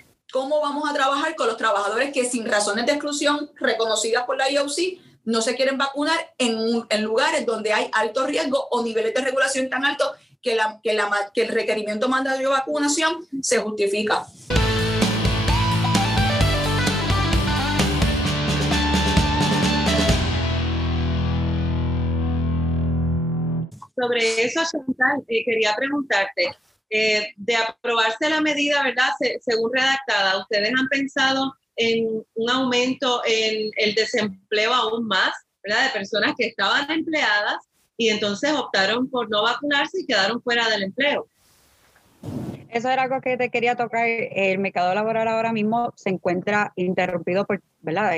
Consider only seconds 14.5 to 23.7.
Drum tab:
CC |----------------|----------------|----------------|x---------------|
HH |o-o-o-o-o-o-o-o-|o-o-o-o-o-o-o-o-|----------------|----------------|
SD |----o-------o---|----o-------o---|o-ooo-ooo-ooo-oo|o---------------|
BD |o-----o-o-----o-|o-----o-o-----o-|--------o-------|o---------------|

CC |----------------|
HH |----------------|
SD |----------------|
BD |----------------|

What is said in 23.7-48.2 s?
Sobre eso, Chantal, eh, quería preguntarte, eh, de aprobarse la medida, ¿verdad? según redactada, ¿ustedes han pensado en un aumento en el desempleo aún más, ¿verdad? De personas que estaban empleadas y entonces optaron por no vacunarse y quedaron fuera del empleo. Eso era algo que te quería tocar. El mercado laboral ahora mismo se encuentra interrumpido por, ¿verdad?